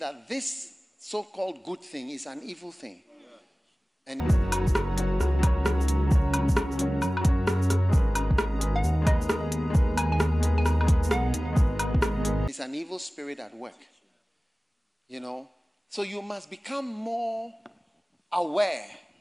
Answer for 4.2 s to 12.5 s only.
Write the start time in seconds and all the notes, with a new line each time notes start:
Already playing: B2 B3 D#4 F#4 D#5 F#5 A#5
4.25 F#3 F#4
4.30 F#1 C#4 A#4 C#5, kick, shaker
4.52 open hi-hat, low woodblock
4.67 A#5, kick, shaker
4.75 cross-stick, low woodblock, shaker
4.96 F#3 F#4 A#4 C#5, open hi-hat
5.20 C#2, cross-stick, shaker
5.39 F#3 F#4
5.43 A#4 C#5, kick, open hi-hat, low woodblock
5.66 cross-stick, shaker
5.81 shaker
5.88 open hi-hat, shaker
6.07 F#3 F#4
6.11 A#4, kick, shaker
6.15 C#5
6.34 open hi-hat, low woodblock
6.49 kick, shaker
6.57 cross-stick, low woodblock, shaker
6.72 shaker
6.78 F#3 F#4 A#4 C#5, open hi-hat
7.02 F#2, low woodblock, shaker
7.17 low woodblock
7.21 F#3 F#4, kick, open hi-hat
7.26 A#4 C#5
7.47 cross-stick, shaker
7.62 shaker
7.70 cross-stick, open hi-hat, shaker
7.89 G#3 B3 G#4
7.93 G#1 A#4 B4, kick, shaker
8.08 G#4
8.15 open hi-hat, low woodblock
8.31 kick
8.36 D#5, cross-stick, low woodblock, shaker
8.59 G#3 G#4 A#4, open hi-hat
8.63 B4
8.76 F#5
8.84 D#2, shaker
9.02 G#3 G#4
9.07 A#4 B4 D#5, kick, open hi-hat, low woodblock
9.22 shaker
9.29 cross-stick, shaker
9.52 open hi-hat
9.70 G#3 G#4
9.75 A#4 B4, kick, shaker
9.97 G#5, open hi-hat, low woodblock
10.12 G#5
10.20 cross-stick, shaker
10.41 G#3 G#4 A#4 B4, open hi-hat
10.58 G#5
10.66 cross-stick, low woodblock, shaker
10.81 G#3, low woodblock
10.87 G#4 A#4, kick, open hi-hat
10.92 B4
11.03 shaker
11.11 B1 F#5, cross-stick, shaker
11.34 D#2, open hi-hat
11.53 G#1 G#3 G#4, kick
11.57 A#4 B4, shaker
11.79 open hi-hat, low woodblock
11.94 kick
12.02 cross-stick, low woodblock, shaker
12.23 G#3 G#4 A#4 B4, open hi-hat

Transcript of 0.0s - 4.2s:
that this so-called good thing is an evil thing. And